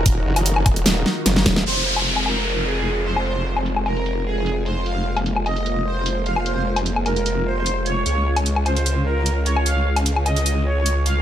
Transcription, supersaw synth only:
X:1
M:4/4
L:1/8
Q:1/4=150
K:Fphr
V:1 name="Supersaw synth"
z8 | c z2 B2 A2 c | c z2 B2 A2 c | f z2 e2 c2 f |
c z2 B2 c2 d | d z2 c2 B2 d | f z2 e2 d2 f |]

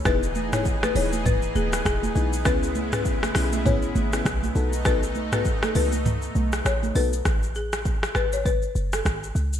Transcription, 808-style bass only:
X:1
M:4/4
L:1/8
Q:"Swing 16ths" 1/4=100
K:Alyd
V:1 name="808-style bass" clef=bass
E,,,3 D,,,2 D,,, E,,, B,,, | C,,3 B,,,2 G,,, B,,, B,,,- | B,,,3 C,,2 B,,, A,,, B,,, | A,,,3 G,,,2 F,,, G,,, C,, |]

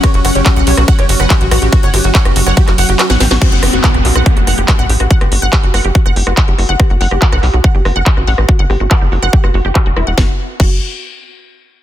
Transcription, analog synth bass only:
X:1
M:4/4
L:1/16
Q:1/4=142
K:Edor
V:1 name="Analog synth bass" clef=bass
z F,,, F,,, F,,, z B,,, B,,, B,,, z F,,, F,,, F,,, z A,,, A,,, A,,, | z G,,, G,,, G,,, z F,,, F,,, F,,, z F,,, F,,, F,,, z A,,, A,,, A,,, | z F,,, F,,, F,,, z B,,, B,,, B,,, z F,,, F,,, F,,, z A,,, A,,, A,,, | z G,,, G,,, G,,, z F,,, F,,, F,,, z F,,, F,,, F,,, z F,,, F,,, F,,, |
z F,,, F,,, F,,, z B,,, B,,, B,,, z F,,, F,,, F,,, z A,,, A,,, A,,, | z G,,, G,,, G,,, z F,,, F,,, F,,, z F,,, F,,, F,,, z E,,, E,,, E,,, | F,,, z3 F,,,2 z8 z2 |]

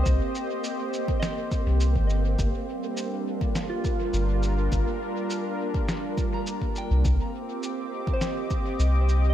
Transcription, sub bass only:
X:1
M:4/4
L:1/16
Q:1/4=103
K:Gm
V:1 name="Sub bass" clef=bass
C,, z8 z2 C,,2 G,,,3 | G,,, z8 z3 G,,,4 | G,,, z12 z2 C,, | C,, z8 z3 C,,4 |]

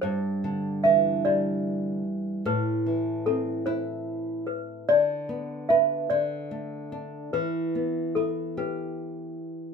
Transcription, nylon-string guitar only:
X:1
M:6/8
L:1/8
Q:3/8=49
K:Clyd
V:1 name="Nylon-string guitar" clef=bass
G,, D, E, G,3 | A,, E, C E3 | D, B, B D, A, D | E, B, E G3 |]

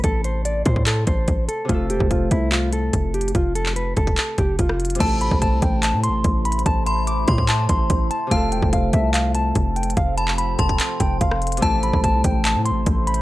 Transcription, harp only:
X:1
M:4/4
L:1/8
Q:1/4=145
K:Am
V:1 name="Harp"
[C,A,EA]8 | [C,A,FA]8- | [C,A,FA]8 | [C,A,EA]8- |
[C,A,EA]8 | [C,A,FA]8- | [C,A,FA]8 | [C,A,EA]8 |]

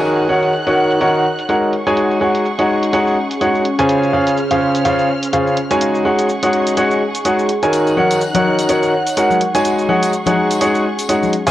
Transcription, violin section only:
X:1
M:4/4
L:1/8
Q:"Swing 16ths" 1/4=125
K:Ebdor
V:1 name="Violin section"
[Edg']6- [Edg'] [Agd']- | [Agd']8 | [Dcf']8 | [Agd']8 |
[Edg']6- [Edg'] [Agd']- | [Agd']8 |]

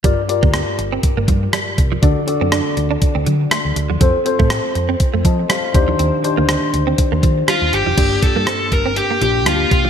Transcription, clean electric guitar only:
X:1
M:4/4
L:1/16
Q:"Swing 16ths" 1/4=121
K:Gm
V:1 name="Clean electric guitar"
G, z2 B, C z2 C z B, F, z G, z2 F, | D z2 C D z2 D z C ^F, z A, z2 F, | F, z2 A, C z2 C z A, F, z G, z2 F, | C z2 B, C z2 C z B, F, z G, z2 F, |
G, z2 B, C z2 C z B, F, z G, z2 F, |]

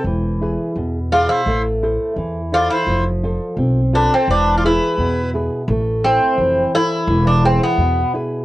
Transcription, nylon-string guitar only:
X:1
M:2/4
L:1/8
Q:1/4=85
K:none
V:1 name="Nylon-string guitar"
E, [E^GB] B,, [EGB] | A, [EAc] E, [EAc] | F, [FAc] C [FAc] | E, [E^GB] B,, [EGB] |
A, [EAc] E, [EAc] | E, [E^GB] B,, [EGB] |]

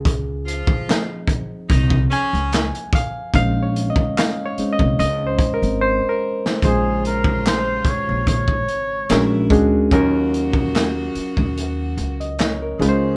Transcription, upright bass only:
X:1
M:4/4
L:1/16
Q:"Swing 16ths" 1/4=73
K:Bbm
V:1 name="Upright bass" clef=bass
D,,3 z4 z C,,2 z D,,2 z3 | B,,,3 z4 C,, D,,2 z A,,,2 z3 | B,,,6 z B,,,3 A,,,2 B,,,2 =D,,2 | E,,6 z E,,3 D,,4 D,,2 |]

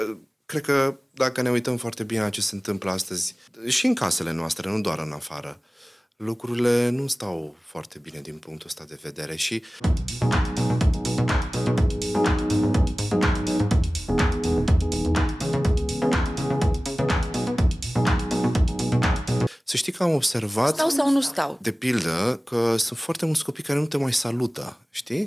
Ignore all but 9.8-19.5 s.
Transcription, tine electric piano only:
X:1
M:4/4
L:1/16
Q:1/4=124
K:Bmix
V:1 name="Tine electric piano"
z3 [F,G,B,DG]3 [F,G,B,DG] z2 [F,G,B,DG]3 [F,G,B,DG] z [F,G,B,DG]2- | [F,G,B,DG]3 [F,G,B,DG]3 [F,G,B,DG]2 [F,G,B,DG] z2 [F,G,B,DG]3 [F,G,B,DG] z | z3 [E,G,B,DG]3 [E,G,B,DG] z2 [E,G,B,DG]3 [E,G,B,DG] z [E,G,B,CG]2- | [E,G,B,CG]3 [E,G,B,CG]3 [E,G,B,CG]2 [E,G,B,CG] z2 [E,G,B,CG]3 [F,G,B,DG] z |
z3 [F,G,B,DG]3 [F,G,B,DG] z2 [F,G,B,DG]3 [F,G,B,DG] z [F,G,B,DG]2 |]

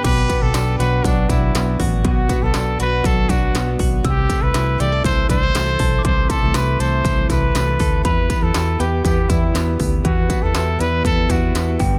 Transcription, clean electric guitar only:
X:1
M:4/4
L:1/16
Q:1/4=120
K:Bphr
V:1 name="Clean electric guitar"
B,,2 B,2 D2 F2 F,2 D2 B,2 F2 | B,,2 B,2 D2 F2 F,2 D2 B,2 F2 | C,2 A,2 E2 G A E,2 D E A,2 A2 | C,2 A,2 E2 A2 E,2 E2 A,2 A2 |
E,2 B,2 E2 G2 B,2 E2 B,4 | E,2 B,2 E4 B,2 E2 B,2 G,,2 |]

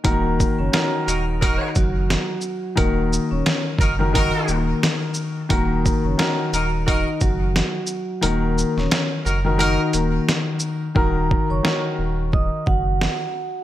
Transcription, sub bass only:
X:1
M:4/4
L:1/16
Q:"Swing 16ths" 1/4=88
K:Ebm
V:1 name="Sub bass" clef=bass
E,,,3 G,,, z2 E,,,4 G,,,3 z3 | E,,,3 E,,, z2 G,,,4 E,,,2 z4 | E,,,3 G,,, z2 E,,,4 G,,,3 z3 | E,,,3 E,,, z2 G,,,4 E,,,2 z4 |
E,,,3 G,,, z2 E,,,4 G,,,3 z3 |]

